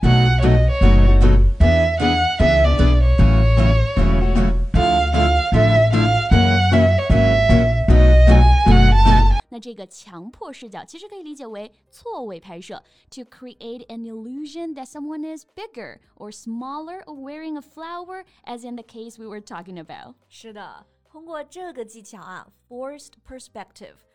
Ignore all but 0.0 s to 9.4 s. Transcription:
X:1
M:4/4
L:1/16
Q:"Swing" 1/4=153
K:Dlyd
V:1 name="Violin"
f3- f/2 c/2 ^d2 c4 z6 | e4 f4 e2 d4 c2- | c12 z4 | =f4 f4 e4 f4 |
f4 e2 c2 e6 z2 | ^d4 g4 f2 a4 g2 |]
V:2 name="Steel-string acoustic guitar"
[B,,F,A,^DFB]2 z2 [B,,F,A,DFB]2 z2 [B,,F,A,DFB]2 z2 [B,,F,A,DFB]2 z2 | [E,B,DGB]2 z2 [E,B,DGB]2 z2 [E,B,DGB]2 z2 [E,B,DGB]2 z2 | [C,F,CE]2 z2 [C,F,CE]2 z2 [C,F,CE]2 z2 [C,F,CE]2 z2 | [D,=F,EA]2 z2 [D,F,EA]2 z2 [D,F,EA]2 z2 [D,F,EA]2 z2 |
[F,CE^A]2 z2 [F,CEA]2 z2 [F,CEA]2 z2 [F,CEA]2 z2 | [B,,F,A,^DFB]2 z2 [B,,F,A,DFB]2 z2 [B,,F,A,DFB]2 z2 [B,,F,A,DFB]2 z2 |]
V:3 name="Steel-string acoustic guitar"
[B,,F,A,^DF]2 z2 [B,,F,A,DF]2 z2 [B,,F,A,DF]2 [A,DF]2 [B,,F,A,DF]2 z2 | [E,B,DG]2 z2 [E,B,DG]2 z2 [E,B,DG]2 [B,DG]2 [E,B,DG]2 z2 | [C,E,A,CF]2 z2 [C,E,A,CF]2 z2 [C,E,A,CF]2 [A,CF]2 [C,E,A,CF]2 z2 | [D,=F,A,E]2 z2 [D,F,A,E]2 z2 [D,F,A,E]2 z2 [D,F,A,E]2 z2 |
[C,E,^A,CF]2 z2 [C,E,A,CF]2 z2 [C,E,A,CF]2 z2 [C,E,A,CF]2 z2 | [B,,F,A,^DF]2 z2 [B,,F,A,DF]2 z2 [B,,F,A,DF]2 z2 [B,,F,A,DF]2 z2 |]
V:4 name="Upright bass" clef=bass
B,,,8 F,,,8 | E,,8 C,,4 B,,,4 | A,,,8 E,,,8 | D,,8 A,,,8 |
F,,8 G,,,4 ^A,,,4 | B,,,8 F,,,8 |]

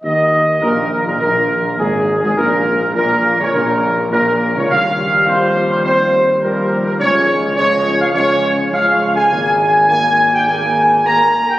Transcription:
X:1
M:4/4
L:1/16
Q:1/4=104
K:Ab
V:1 name="Trumpet section"
e4 B3 B B4 A3 A | B4 B3 d B4 B3 d | f4 c3 c c4 B3 B | d4 d3 f d4 f3 a- |
a4 a3 g a4 b3 g |]
V:2 name="French horn section"
E4 B,3 B, B,4 A,3 A, | B,4 B,3 D B,4 B,3 D | F4 C3 C C4 B,3 B, | D4 D3 F D4 F3 A- |
A4 A3 G A4 B3 G |]
V:3 name="Trombone section" clef=bass
E,4 B,,3 B,, B,,4 A,,3 A,, | B,,4 B,,3 D, B,,4 B,,3 D, | [F,G,]12 [F,G,]4 | [F,A,]4 [F,A,]4 [F,A,]4 [F,A,]4 |
[E,B,]4 [E,B,]4 [E,B,]4 [E,B,]4 |]
V:4 name="Tuba" clef=bass
E,,4 B,,,3 B,,, B,,,4 A,,,3 A,,, | B,,,4 B,,,3 D,, B,,,4 B,,,3 D,, | E,,16 | D,,16 |
A,,,12- A,,,2 z2 |]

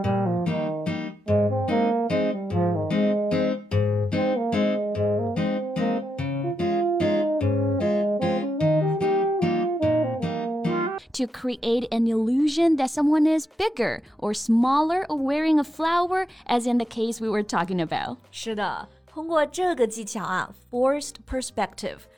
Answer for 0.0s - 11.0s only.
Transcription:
X:1
M:3/4
L:1/8
Q:"Swing" 1/4=147
K:Ab
V:1 name="Flute"
z6 | z6 | z6 | z6 |
z6 | z6 | z6 | z6 |
z4 F G |]
V:2 name="Euphonium"
G, F, E,2 z2 | A, C B,2 A, G, | F, E, A,3 z | z2 C B, A,2 |
A, B, C2 B, C | D F F2 E2 | D2 A,2 C D | E G G2 F2 |
E C B,3 z |]
V:3 name="Steel-string acoustic guitar"
B,,2 [G,B,E] z [G,B,E] z | A,,2 [A,CE] z [A,CE] z | A,,2 [A,CE] z [A,CE] z | A,,2 [A,CE] z [A,CE] z |
A,,2 [A,CE] z [A,CE] z | D,2 [A,DF] z [A,DF] z | A,,2 [A,DF] z [A,DF] z | E,2 [G,B,E] z [G,B,E] z |
B,,2 [G,B,E] z [G,B,E] z |]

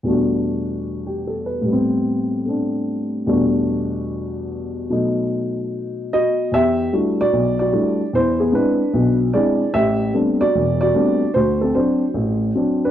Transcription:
X:1
M:4/4
L:1/16
Q:"Swing" 1/4=149
K:Em
V:1 name="Upright piano"
z8 z2 G2 A2 B2- | B z12 z3 | z16 | z12 [F^d]4 |
[Ge]4 z2 [Fd]4 [Fd]6 | [Ec]2 [B,^G]2 [DB]6 z2 [Gd]4 | [Ge]4 z2 [Fd]4 [Fd]6 | [Fc]2 [CA]2 [Fc]6 z4 [DB]2 |]
V:2 name="Upright piano"
[E,,B,,G,A,DF]16 | [A,,G,B,C]8 [A,CD]8 | [E,,B,,G,A,DF]16 | [B,,F,A,^D]16 |
E,,4 [G,A,DEF]2 z2 B,,,4 [G,A,DEF]2 z2 | E,,4 [^G,CDE]2 z2 [B,,,B,,]4 [G,CDE]2 z2 | A,,,4 [G,A,B,CD]2 z2 E,,,4 [G,A,B,CD]2 z2 | D,,4 [F,CD]2 z2 [A,,,A,,]4 [F,CD]2 z2 |]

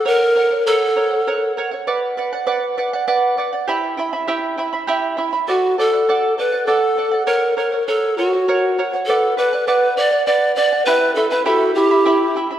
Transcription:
X:1
M:6/8
L:1/16
Q:3/8=67
K:F#phr
V:1 name="Charango"
[^Acf]2 [Acf] [cf] [Acf]2 [Acf] [cf] [Acf]2 [Acf] [cf] | [Bdf]2 [Bdf] [df] [Bdf]2 [Bdf] [df] [Bdf]2 [Bdf] [df] | [EGegb]2 [Eegb] [Eeb] [EGegb]2 [Eegb] [Eeb] [EGegb]2 [Eegb] [Eeb] | [Adf]2 [Adf] [df] [Adf]2 [Adf] [df] [Adf]2 [Adf] [df] |
[^Acf]2 [Acf] [cf] [Acf]2 [Acf] [cf] [Acf]2 [Acf] [cf] | [Bdf]2 [Bdf] [df] [Bdf]2 [Bdf] [df] [Bdf]2 [Bdf] [df] | [EGegb]2 [Eegb] [Eeb] [EGegb]2 [Eegb] [Eeb] [EGegb]2 [Eegb] [Eeb] |]
V:2 name="Pan flute"
^A4 =A6 z2 | z12 | z12 | F2 A4 B2 A4 |
^A2 A2 =A2 F4 z2 | A2 B2 B2 d2 d2 d2 | B2 A B A2 G4 z2 |]
V:3 name="Quena"
z12 | z12 | z12 | z12 |
z12 | z12 | z4 F2 E4 z2 |]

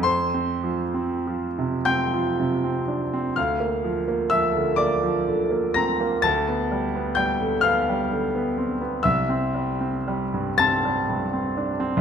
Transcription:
X:1
M:12/8
L:1/16
Q:3/8=42
K:F
V:1 name="Grand piano"
[cc']6 [gg']6 [ff']4 [ee']2 [dd']4 [bb']2 | [aa']4 [gg']2 [ff']6 [ee']6 [aa']6 |]
V:2 name="Grand piano" clef=bass
F,, C F, C F, C, C F, C, C D C D,, B, F, B, F, D, B, F, D, B, C B, | D,, =B, G, B, G, D, B, G, D, B, C B, C,, C G, C G, G,, C G, G,, C D C |]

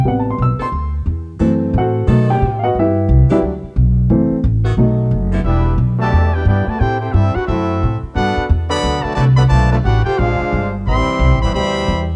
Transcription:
X:1
M:4/4
L:1/8
Q:"Swing" 1/4=178
K:Em
V:1 name="Trumpet section"
z8 | z8 | z8 | z8 |
[DGBe]2 z [Gdea]2 [EBdg] [EBdg] [FBda] | [EAcg] [EAcg] [CGAe] [DGBf] [CFAe]3 z | [DABf]2 z [Adfb]2 [FBda] [FBda] [Adfb] | [=FBda] [FBda] [DGB^f] [=FAcg] [D^G^B^e]3 z |
[Gebc']3 [Gceb] [Gceb]3 z |]
V:2 name="Upright piano"
(3f a c' e' c'2 z3 | z2 [FAcf]3 [Gg]2 [FB^d=f^f] | [EGBe]3 [EGBe] z4 | z8 |
z8 | z8 | z8 | z8 |
z8 |]
V:3 name="Upright piano"
[C,G,B,]3 z4 z | [E,A,C]3 z [F,A,^D] z3 | z3 [F,G,D] z4 | [E,A,C] z3 [F,A,^D]3 z |
z8 | z8 | z8 | z8 |
z8 |]
V:4 name="Saxophone section"
z3 [G,B,CA] z4 | [F,CEA] z3 [^D,B,^DA]3 z | z3 [E,B,DG] z4 | z3 [^D,A,B,F] z3 [=D,G,B,E] |
z8 | z8 | z8 | z8 |
z8 |]
V:5 name="Trombone section"
z8 | z8 | z8 | z8 |
[G,B,E]2 z [B,,D,A,]2 [B,DG] [B,DG] A, | [CEG] [CEG] [G,CE] F [A,CE]3 z | [B,DF]2 z [D,F,B,]2 [D,F,A,] [D,F,A,] [D,F,B,] | [D,=F,A,] [D,F,A,] ^F G [^G,D^E]3 z |
[E,G,C]3 [E,G,B,] [B,,E,G,]3 z |]
V:6 name="Upright bass" clef=bass
A,,,2 B,,, z D,,2 E,,2 | F,,2 A,,2 B,,2 A,,2 | G,,2 C,, z D,, z B,,,2 | F,,, z A,,,2 B,,,2 F,,,2 |
E,,,2 B,,,2 E,,2 G,, z | A,,2 G,, z F,,2 A,, z | G,, z E,,2 D,, z C,,2 | B,,,2 A,,, z ^A,,, z G,,,2 |
A,,, z (3C,, A,,, G,,, D,,2 E,,2 |]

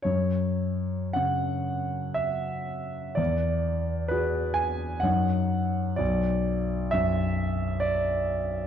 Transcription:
X:1
M:3/4
L:1/8
Q:1/4=63
K:Bmix
V:1 name="Grand piano"
c2 f2 e2 | =d2 B g f2 | =d2 e2 d2 |]
V:2 name="Grand piano" clef=bass
F,,2 C,4 | E,,2 [FG]2 [F,,Dc]2 | B,,,2 F,,4 |]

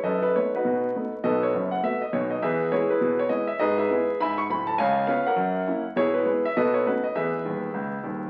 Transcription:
X:1
M:4/4
L:1/8
Q:"Swing" 1/4=203
K:E
V:1 name="Grand piano"
[ABd] B c [DFB]4 z | [ABd] c2 f e d c d | [GBe]2 [EGc] [EGB]2 c d e | [GBd] [GBe]3 [egb] c' b a |
[c^eg]2 [Bce] [^Acf]4 z | [EGc] [EGB]2 e [ABd] c [DFB] d | [GBe]6- [GBe] z |]
V:2 name="Grand piano" clef=bass
F,,2 [A,B,D]2 B,,2 [A,B,D]2 | [B,,,B,,]2 [F,,,F,,]2 [A,B,F]2 [B,,,B,,]2 | E,,2 [G,B,]2 B,,2 [G,B,E]2 | G,,2 [G,B,E]2 G,,2 [=D,,,=D,,]2 |
C,,2 [B,C^E]2 F,,2 [^A,C=E]2 | B,,2 [G,B,E]2 B,,2 [A,B,C]2 | E,,2 [D,,,D,,]2 C,,2 [D,,,D,,]2 |]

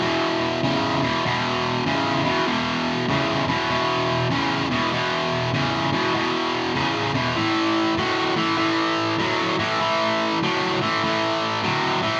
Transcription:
X:1
M:4/4
L:1/8
Q:"Swing" 1/4=98
K:A
V:1 name="Distorted electric guitar" clef=bass
[E,,B,,]2 [E,,C,] [E,,B,,] [E,,B,,]2 [E,,C,] [E,,B,,] | [E,,B,,]2 [E,,C,] [E,,B,,] [E,,B,,]2 [E,,C,] [E,,B,,] | [E,,B,,]2 [E,,C,] [E,,B,,] [E,,B,,]2 [E,,C,] [E,,B,,] | [A,,E,]2 [A,,F,] [A,,E,] [A,,E,]2 [A,,F,] [A,,E,] |
[A,,E,]2 [A,,F,] [A,,E,] [A,,E,]2 [A,,F,] [A,,E,] |]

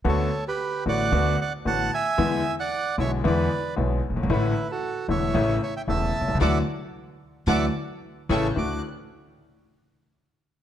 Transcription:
X:1
M:4/4
L:1/16
Q:1/4=113
K:D
V:1 name="Violin section"
z16 | z16 | z16 | [fad']2 z6 [fad']2 z4 [gac']2 |
f'2 z12 z2 |]
V:2 name="Bandoneon"
[Ac]3 [GB]3 [df]4 [df]2 [fa]2 [e^g]2- | [e^g]3 [df]3 [ce]2 [Bd]4 z4 | [EB]3 [FA]3 [ce]4 [ce] [eg] [ea]4 | [def]2 z6 [def]2 z4 [Ace]2 |
d'2 z12 z2 |]
V:3 name="Grand piano" clef=bass
[D,,D,A,B,F]2 z4 [A,,,A,,D,A,B,F]2 [D,,D,A,B,F]2 z2 [A,,,A,,D,A,B,F]2 z2 | [E,,D,E,^G,B,E]2 z4 [B,,,B,,D,G,B,E]2 [E,,D,E,G,B,E]2 z2 [B,,,B,,D,G,B,E]2 z/2 F,,,/2 =G,,,/2 ^G,,,/2 | [A,,,A,,D,E,A,E]2 z4 [E,,,E,,D,E,A,E]2 [A,,,A,,C,E,A,E]2 z2 [E,,,E,,C,E,A,E]2 z/2 B,,,/2 =C,,/2 ^C,,/2 | [D,E,F,]2 z6 [D,E,F,]2 z4 [A,,C,E,]2 |
[D,,DEF]2 z12 z2 |]
V:4 name="Upright bass" clef=bass
D,,3/2 z4 z/2 A,,,3/2 z/2 D,,3/2 z2 z/2 A,,,3/2 z2 z/2 | E,,3/2 z4 z/2 B,,,3/2 z/2 E,,3/2 z2 z/2 B,,,3/2 z F,,,/2 G,,,/2 ^G,,,/2 | A,,,3/2 z4 z/2 E,,,3/2 z/2 A,,,3/2 z2 z/2 E,,,3/2 z B,,,/2 =C,,/2 ^C,,/2 | D,,3/2 z6 z/2 D,,3/2 z4 z/2 A,,,3/2 z/2 |
D,,2 z12 z2 |]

